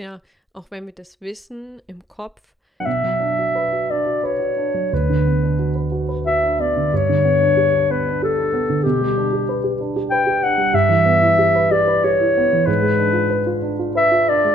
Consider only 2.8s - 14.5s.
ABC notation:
X:1
M:3/4
L:1/16
Q:1/4=92
K:Bm
V:1 name="Clarinet"
e6 d2 c4 | B6 z2 e2 d2 | c6 B2 A4 | G6 z2 g2 f2 |
[K:Edor] e6 d2 c4 | B6 z2 e2 d2 |]
V:2 name="Grand piano"
B,, F, D F B F D F B F D F, | D,, D, B, D F B F B F D B, D, | G,, D, B, D G D B, D G D B, D, | B,, G, D G B G D G B G D G, |
[K:Edor] G,, E, B, E G B G B G E B, E, | ^G,, ^G, D ^E B E D E B E D G, |]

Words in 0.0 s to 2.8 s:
ja, auch wenn wir das wissen im Kopf,